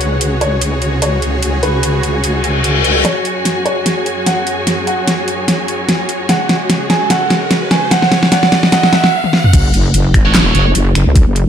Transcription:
Already playing: wobble bass C#2, supersaw synth C#3 F#4 G#4, string section F#4 B4 C#5 F#5, grand piano C#5
0.00 string section G#5, closed hi-hat
0.09 string section G#4
0.21 closed hi-hat
0.41 grand piano C#5, closed hi-hat
0.61 closed hi-hat
0.82 closed hi-hat
1.02 grand piano C#5, closed hi-hat
1.22 closed hi-hat
1.43 closed hi-hat
1.63 grand piano B4, closed hi-hat
1.83 closed hi-hat
2.03 closed hi-hat
2.24 closed hi-hat, reverse cymbal
2.44 closed hi-hat
2.64 closed hi-hat
2.84 closed hi-hat
3.05 supersaw synth F#2 F#3 G#4 C#5, grand piano C#5, snare, closed hi-hat, riser
3.25 closed hi-hat
3.45 snare, closed hi-hat
3.65 grand piano C#5, closed hi-hat
3.86 snare, closed hi-hat
4.06 closed hi-hat
4.26 grand piano F#5, snare, closed hi-hat
4.47 closed hi-hat
4.67 snare, closed hi-hat
4.87 grand piano F#5, closed hi-hat
5.08 snare, closed hi-hat
5.28 closed hi-hat
5.48 snare, closed hi-hat
5.68 closed hi-hat
5.89 snare, closed hi-hat
6.09 closed hi-hat
6.29 supersaw synth C#3 G#3 F#4, grand piano F#5, snare, closed hi-hat
6.49 snare, closed hi-hat
6.70 snare, closed hi-hat
6.90 grand piano G#5, snare, closed hi-hat
7.10 grand piano F#5, snare, closed hi-hat
7.30 snare, closed hi-hat
7.51 snare, closed hi-hat
7.71 grand piano G#5, snare, closed hi-hat
7.91 grand piano F#5, snare, closed hi-hat
8.02 snare
8.12 snare, closed hi-hat
8.23 snare
8.32 grand piano F#5, snare, closed hi-hat
8.43 snare
8.52 snare, closed hi-hat
8.63 snare
8.72 grand piano F#5, snare, closed hi-hat
8.83 snare
8.93 grand piano F#5, snare, closed hi-hat
9.04 snare
9.24 high tom
9.33 snare
9.44 mid tom
9.53 wobble bass F#1, kick, closed hi-hat, crash, sub drop
9.74 wobble bass F#1, closed hi-hat
9.94 wobble bass F#1, closed hi-hat
10.14 wobble bass G#1, finger snap, kick, closed hi-hat
10.25 distorted electric guitar F#4 A4 C#5
10.35 snare, clap, closed hi-hat
10.55 wobble bass F#1, distorted electric guitar F#4 A4 C#5, closed hi-hat
10.75 wobble bass F#1, closed hi-hat
10.95 wobble bass F#1, finger snap, closed hi-hat
11.06 wobble bass C#2
11.16 kick, closed hi-hat
11.27 wobble bass F#1
11.36 closed hi-hat

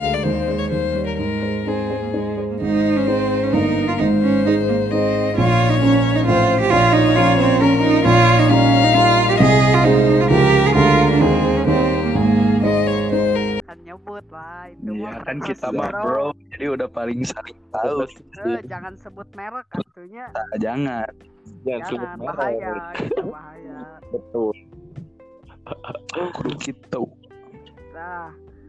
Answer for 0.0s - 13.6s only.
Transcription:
Already playing: grand piano D2, cello G#3, violin F5
0.02 grand piano G#3 A#4
0.14 violin D5
0.23 grand piano D#2, cello G#3, violin C5
0.48 grand piano G#3 C5
0.59 violin C#5
0.70 grand piano D#2, cello G3, violin C5
0.95 grand piano G3 C#5
1.06 violin A#4
1.17 grand piano G#2, cello G#3, violin A#4
1.42 grand piano G#3 C5
1.66 cello C4, grand piano D#4 C5, violin G#4
1.91 grand piano G#3 C5
2.02 cello A#3
2.13 cello G#3, grand piano D#4 C5
2.37 grand piano G#3 C5
2.51 cello A#3
2.61 grand piano G#1 G#2, cello D#4, violin C5
2.96 cello C#4
3.07 grand piano G#3 D#4 C5, cello C4
3.43 cello C#4
3.52 grand piano G1 G2 A#3 D#4 A#4, cello D#4, violin A#4
3.88 cello F4
3.99 grand piano G#1 G#2, cello D#4, violin C5
4.22 cello C#4
4.46 grand piano G#3 D#4 C5, cello D#4
4.68 cello A#3
4.91 grand piano G#3 D#4 C5, cello C4, violin D#5
5.36 grand piano A#1 A#2, cello F4, violin C#5
5.69 cello D#4
5.81 grand piano F3 C#4 A#4, cello C#4
6.15 cello D#4
6.26 grand piano A1 A2 F3 C4 C5, cello F4, violin C5
6.60 cello G4
6.71 grand piano A#1 A#2, cello F4, violin C#5
6.93 cello D#4
7.16 grand piano F3 C#4 A#4, cello F4
7.38 cello C4
7.61 grand piano F3 C#4 A#4, cello C#4, violin A#4
7.82 cello D#4
8.05 grand piano A#1 A#2, cello F4, violin C#5
8.39 cello D#4
8.50 grand piano G3 D#4 A#4, cello C#4, violin F5
8.84 cello D#4
8.94 grand piano G3 D#4 A#4, cello F4
9.29 cello G4
9.38 grand piano C2 C3, cello G#4, violin D#5
9.74 cello F4
9.84 grand piano G#3 D#4 G#4, cello D#4, violin C5
10.20 cello F4
10.29 grand piano C#2 C#3 F3 F4 A#4, cello G4, violin A#4
10.66 cello G#4
10.75 grand piano D2 D3 G#3 F4 A#4, cello F4, violin A#4
11.10 cello D4
11.20 grand piano D#2 D#3 G#3 D#4 C5, cello C4, violin G#4
11.57 cello C#4
11.67 grand piano D#2 D#3 G3 D#4 C#5, cello C4, violin G4
12.05 cello A#3
12.14 grand piano G#1 G#2, cello A#3, violin G#4
12.62 grand piano G#3 D#4 C5, cello G#3, violin D#5
12.87 violin C#5
13.12 grand piano G#3 D#4 C5, violin C5
13.36 violin A#4

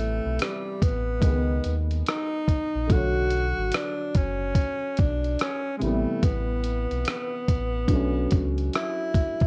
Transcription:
Already playing: sub bass A1, upright piano C3 E3 G3 B3, tenor saxophone A3
0.25 sub bass B1
0.39 tenor saxophone G3, cross-stick, closed hi-hat
0.82 sub bass A1, tenor saxophone B3, kick, closed hi-hat
1.21 sub bass C#2, upright piano D#3 G#3, kick, closed hi-hat
1.26 upright piano B3 D#4
1.64 sub bass D#2, closed hi-hat
1.91 closed hi-hat
2.06 tenor saxophone D#4, cross-stick, closed hi-hat
2.48 kick, closed hi-hat
2.75 sub bass A#1
2.87 sub bass B1, upright piano D3 F#3, kick, closed hi-hat
2.92 upright piano A3 C#5, tenor saxophone F#4
3.31 closed hi-hat
3.58 sub bass G#1
3.72 tenor saxophone D4, cross-stick, closed hi-hat
4.15 sub bass F#1, tenor saxophone C#4, kick, closed hi-hat
4.55 kick, closed hi-hat
4.97 sub bass B1, tenor saxophone D4, kick, closed hi-hat
5.24 closed hi-hat
5.39 tenor saxophone C#4, cross-stick, closed hi-hat
5.78 upright piano C3, tenor saxophone G#3, closed hi-hat
5.82 sub bass A1, upright piano E3 G3, tenor saxophone A3
5.87 upright piano B3
6.23 sub bass A1, tenor saxophone B3, kick, closed hi-hat
6.64 closed hi-hat
6.91 sub bass B1, closed hi-hat
7.05 cross-stick, closed hi-hat
7.48 sub bass A1, kick, closed hi-hat
7.88 sub bass B1, upright piano F#3 D4, kick, closed hi-hat
7.93 upright piano A3 C#4
8.31 sub bass C#2, kick, closed hi-hat
8.58 closed hi-hat
8.73 tenor saxophone E4, cross-stick, closed hi-hat
9.15 kick, closed hi-hat
9.40 sub bass A#1, kick, closed hi-hat

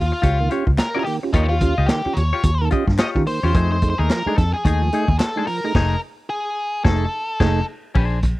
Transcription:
Already playing: picked electric bass D#2, lead electric guitar F4
0.12 muted clean electric guitar stroke
0.22 picked electric bass C#2, clean electric guitar F4 G4 C#5, tonewheel organ F4 G4, kick, closed hi-hat
0.40 tonewheel organ D#3 A#3, muted clean electric guitar stroke
0.50 tonewheel organ C#4 F4 G4, clean electric guitar F4 G4 C#5, closed hi-hat
0.67 picked electric bass C#2, muted clean electric guitar stroke, kick
0.78 lead electric guitar A#4, muted clean electric guitar stroke, snare, clap, closed hi-hat
0.95 tonewheel organ C#4 F4 G4, clean electric guitar F4 G4 D#5
0.99 lead electric guitar A#4
1.05 tonewheel organ D#3 A#3, lead electric guitar G4, muted clean electric guitar stroke, open hi-hat
1.23 tonewheel organ C#4 F4 G4, muted clean electric guitar stroke
1.33 picked electric bass D#2, tonewheel organ D#3 A#3, lead electric guitar D#4, clean electric guitar F4 G4 C#5, kick, closed hi-hat
1.49 lead electric guitar F4, tonewheel organ F4 G4
1.61 tonewheel organ C#4 F4 G4, muted clean electric guitar stroke, kick, closed hi-hat
1.78 picked electric bass C#2, clean electric guitar F4 G4 D#5
1.86 tonewheel organ D#3 A#3, lead electric guitar G4, snare, clap, closed hi-hat
2.05 tonewheel organ C#4 F4 G4, muted clean electric guitar stroke, muted picked electric bass stroke
2.13 picked electric bass D#2, tonewheel organ F4 G4, lead electric guitar C#5, closed hi-hat
2.33 clean electric guitar F4 G4 C#5
2.43 picked electric bass D#2, tonewheel organ F4 G4, muted clean electric guitar stroke, kick, closed hi-hat
2.61 tonewheel organ D#3 A#3
2.71 tonewheel organ C#4 F4 G4, clean electric guitar F4 G4 D#5, kick, closed hi-hat
2.87 picked electric bass G2, muted clean electric guitar stroke, kick, snare
2.98 clean electric guitar F4 G4 C#5, lead electric guitar D#5, snare, clap, closed hi-hat
3.16 picked electric bass D#3, tonewheel organ C#4 F4 G4, kick
3.26 tonewheel organ D#3 A#3, lead electric guitar C5, muted clean electric guitar stroke, open hi-hat
3.43 picked electric bass E2, tonewheel organ C#4 F4 G4, clean electric guitar F4 G4 C#5
3.54 picked electric bass F2, tonewheel organ F3, clean electric guitar A3 D#4 G#4, kick, closed hi-hat
3.72 tonewheel organ D#4 G#4, lead electric guitar C5
3.82 tonewheel organ A3 D#4 G#4, muted clean electric guitar stroke, kick, closed hi-hat
3.90 lead electric guitar C5
3.98 picked electric bass D#2, clean electric guitar A3 D#4 G#4, lead electric guitar A#4
4.10 tonewheel organ F3, muted clean electric guitar stroke, snare, clap, closed hi-hat
4.26 tonewheel organ A3 D#4 G#4, clean electric guitar A3 D#4 A4, muted picked electric bass stroke
4.37 picked electric bass F2, tonewheel organ D#4 G#4, lead electric guitar A4, muted clean electric guitar stroke, kick, snare, closed hi-hat
4.54 lead electric guitar G#4, muted clean electric guitar stroke
4.65 picked electric bass D#2, clean electric guitar A3 D#4 G#4, tonewheel organ D#4 G#4, kick, closed hi-hat
4.82 tonewheel organ F3, muted clean electric guitar stroke
4.92 tonewheel organ A3 D#4 G#4, clean electric guitar A3 D#4 G#4, closed hi-hat
5.08 picked electric bass D#2, muted clean electric guitar stroke, kick
5.19 lead electric guitar A4, muted clean electric guitar stroke, snare, clap, closed hi-hat
5.36 tonewheel organ A3 D#4 G#4, clean electric guitar A3 D#4 A4
5.47 tonewheel organ F3, lead electric guitar A#4, muted clean electric guitar stroke, open hi-hat
5.64 tonewheel organ A3 D#4 G#4, muted clean electric guitar stroke
5.75 picked electric bass F1, clean electric guitar A3 D#4 G#4, kick, snare, crash
6.30 lead electric guitar G#4
6.84 picked electric bass F1, clean electric guitar A3 D#4 G#4, tonewheel organ D#4 G#4, lead electric guitar A4, kick, snare
7.40 picked electric bass F1, tonewheel organ A3 D#4 G#4, clean electric guitar A3 D#4 G#4, kick, snare, crash
7.95 picked electric bass A#1, clean electric guitar D4 G#4 C5, kick, crash
8.23 muted clean electric guitar stroke, kick, closed hi-hat

